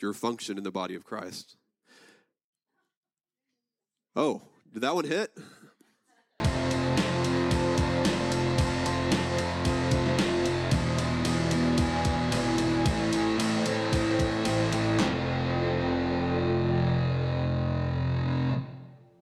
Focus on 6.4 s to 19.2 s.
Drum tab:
RD |x-x-x-x-x-x-x-x-|x-x-x-x-x-x-x-x-|x-x-x-x-x-x-x-x-|x-x-x-x-x-x-x-x-|
CP |----------------|----------------|----------------|----------------|
SD |----o-------o---|----o------oo---|----------------|----------------|
BD |o-------o-o-----|o-------o-o-----|o-------o-o-----|o-------o-o-----|

RD |----------------|----------------|
CP |x---------------|----------------|
SD |o---------------|----------------|
BD |----------------|----------------|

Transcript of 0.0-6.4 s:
your function in the body of Christ. Oh, did that one hit?